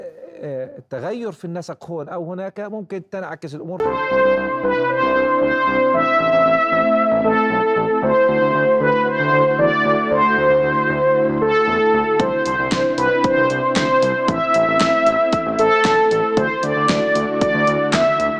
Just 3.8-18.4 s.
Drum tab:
HH |--------|--------|--------|--------|
CP |--------|--------|--------|--------|
SD |--------|--------|--------|--------|
BD |--------|--------|--------|--------|

HH |xxxxxxxx|xxxxxxxx|xxxxxxxx|
CP |--------|--------|------x-|
SD |--o---o-|--o---o-|--o---o-|
BD |o-o-o-o-|o-o-o-o-|o-o-o-o-|